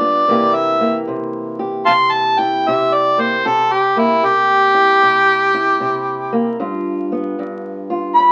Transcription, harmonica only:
Already playing: D5
0.55 E5
1.86 F5 A5 C6
2.13 A5
2.40 G5
2.69 E5
2.94 D5
3.21 C5
3.47 A4
3.72 G4
3.99 E4
4.25 G4
8.15 B5

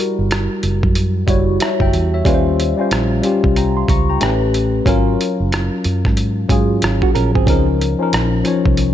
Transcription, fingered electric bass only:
0.19 G1
0.63 F#1
0.84 F#2
1.28 F#1
1.81 F#1
1.94 E2
2.26 D#2
2.92 A#1
3.45 C2
3.89 C#2
4.22 A1
4.87 G#1
5.40 F#1
5.85 F#2
6.06 G#2
6.50 G#2
6.83 G#1
7.16 A#1
7.36 G#1
7.48 C#2
8.13 A#1
8.66 C2

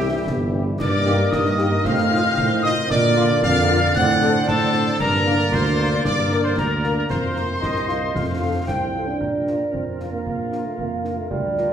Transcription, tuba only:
Already playing: C2
0.27 G1
0.79 G2
1.32 G2
1.84 A2
2.38 A2
2.90 A#2
3.42 F2
3.95 A2
4.48 A2
5.00 G2
5.52 D2
6.05 G2
6.57 D2
7.09 F2
7.62 C2
8.15 F2
8.67 C2
9.21 A#1
9.73 F2
10.25 A#1
10.79 F2
11.31 D2

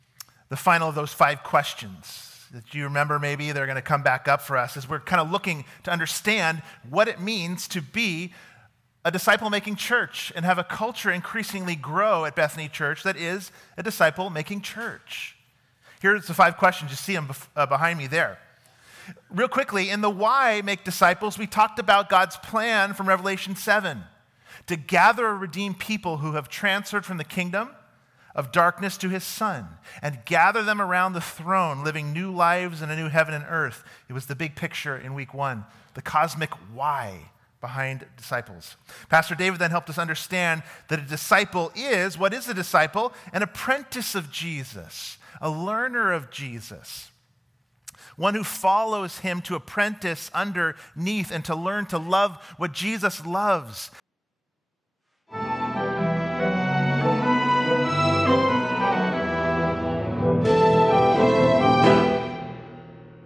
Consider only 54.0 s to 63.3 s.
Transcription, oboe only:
55.33 A4
55.76 G4
55.98 E4
56.40 F#4
57.02 A4
57.23 B4
57.85 E5
58.27 C5
58.48 B4
58.80 G4
58.92 F#4
59.13 E4

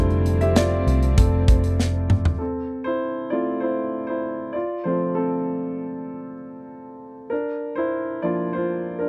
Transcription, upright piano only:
Already playing: D3 G3 A3 E4 F4 A4 C5 D5 E5
0.41 G4 E5
0.56 F4 D5
1.17 C4 A4
2.38 C4 A4
2.84 E4 C5
3.30 A3 C4 E4 F4 D5
3.60 E4 C5
4.07 E4 C5
4.53 F4 D5
4.84 F3 A3 C4 F4 C5
5.15 C4 A4
7.30 D4 A#4
7.75 E4 C5
8.22 F3 A#3 D4 F4 D5
8.53 F4 C5
8.99 D4 A#4

